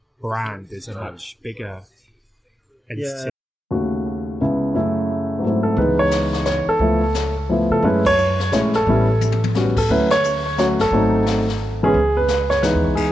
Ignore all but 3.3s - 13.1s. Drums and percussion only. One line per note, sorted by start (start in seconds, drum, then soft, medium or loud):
5.77 brush sweep soft
6.11 snare soft
6.11 hi-hat pedal medium
6.33 snare soft
6.45 snare soft
6.45 hi-hat pedal soft
6.80 brush sweep soft
7.15 snare soft
7.15 hi-hat pedal soft
7.84 brush sweep soft
8.05 kick medium
8.05 ride medium
8.18 hi-hat pedal medium
8.40 snare soft
8.52 snare soft
8.52 hi-hat pedal soft
8.74 snare soft
8.87 brush sweep soft
9.21 hi-hat pedal soft
9.21 high tom soft
9.32 high tom soft
9.44 high tom medium
9.55 snare soft
9.77 kick medium
9.77 crash medium
9.89 brush sweep soft
10.10 snare medium
10.10 ride medium
10.24 hi-hat pedal soft
10.58 snare soft
10.58 hi-hat pedal soft
10.79 snare soft
10.93 brush sweep soft
11.26 snare soft
11.26 hi-hat pedal soft
11.49 snare soft
11.95 brush sweep soft
12.28 snare medium
12.28 hi-hat pedal soft
12.51 snare soft
12.63 snare soft
12.63 hi-hat pedal soft
12.97 kick medium
12.97 crash medium